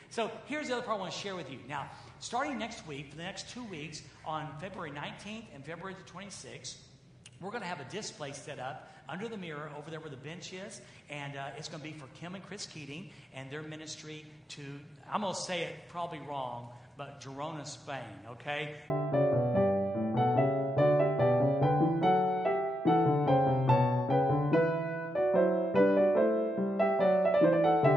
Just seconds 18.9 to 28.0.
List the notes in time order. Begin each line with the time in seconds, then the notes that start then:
Already playing: D3 G4 E5
19.12 C#3 F#4 D5
19.32 B2
19.54 G2 G4 D5
19.94 A2
20.14 B2 A4 F#5
20.36 C#3 G4 E5
20.76 D3 F#4 D5
20.99 G4 E5
21.18 B2 G4 D5
21.40 C#3
21.61 D3 B4 G5
21.80 E3
22.01 F#3 A4 F#5
22.45 G4 E5
22.85 E3 A4 F#5
23.05 D3
23.26 C#3 C5 G5
23.46 C3
23.68 B2 C#5 A5
24.09 C#3 B4 G5
24.29 D3
24.51 E3 E4 B4
25.15 F#4 D5
25.33 F#3 E4 C5
25.74 G3 D4 B4
25.97 F#4 D5
26.15 A3 E4 C5
26.57 G3
26.79 G4 E5
26.99 F#3 F#4 D5
27.25 E5
27.34 D5
27.41 E3 C5
27.53 D5
27.64 A4 F#5
27.83 D3 G4 E5